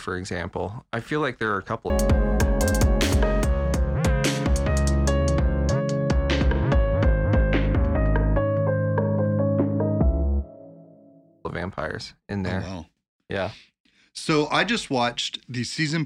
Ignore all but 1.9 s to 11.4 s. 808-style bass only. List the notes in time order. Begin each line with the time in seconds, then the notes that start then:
1.94 F#1
2.10 F#1
2.30 A1
2.40 F#1
2.61 F#2
2.71 F#1
2.81 F#1
3.02 F#2
3.12 F#1
3.43 C#2
3.64 C2
3.74 C#2
3.94 E3
4.05 C#3
4.46 C#2
4.66 C#2
5.18 D#2
5.28 C#2
5.38 C#2
5.69 C#3
6.10 C#2
6.41 C#2
6.61 C#3
6.72 G#1
6.92 G#2
7.03 G#1
7.23 G#2
7.33 G#1
7.75 D#2
7.95 G#1
10.01 C#2